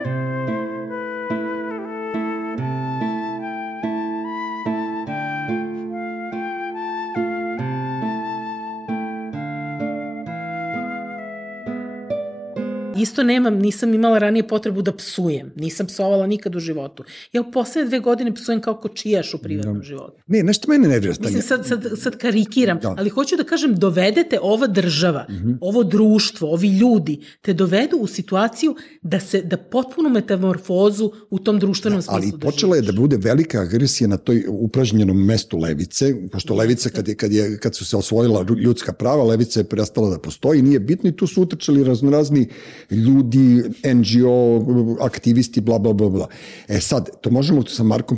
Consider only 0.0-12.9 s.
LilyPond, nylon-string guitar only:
\new Staff \with { instrumentName = "Nylon-string guitar" } { \time 3/4 \key a \minor \tempo 4 = 71 << { r2. | r2. | r2. | r2. |
r2 d''8 c''8 | } \\ { c8 <a e'>4 <a e'>4 <a e'>8 | c8 <a e'>4 <a e'>4 <a e'>8 | d8 <a f'>4 <a f'>4 <a f'>8 | c8 <a e'>4 <a e'>8 d8 <a d'>8 |
e8 <gis b>4 <gis b>4 <gis b>8 | } >> }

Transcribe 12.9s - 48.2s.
isto nemam, nisam imala ranije potrebu da psujem. Nisam psovala nikad u životu. Ja u poslednje dve godine psujem kao kočijaš u privatnom životu. Ne, nešto mene ne vrsta. Mislim, sad, sad, sad karikiram, Da. ali hoću da kažem, dovedete ova država, ovo društvo, ovi ljudi, te dovedu u situaciju da se, da potpunu metamorfozu u tom društvenom smislu ali da počela je da bude velika agresija na toj upražnjenom mestu levice, pošto levica kad, je, kad, je, kad su se osvojila ljudska prava, levica je prestala da postoji, nije bitno i tu su utrčali raznorazni ljudi, NGO, aktivisti, bla, bla, bla, bla. E sad, to možemo sa Markom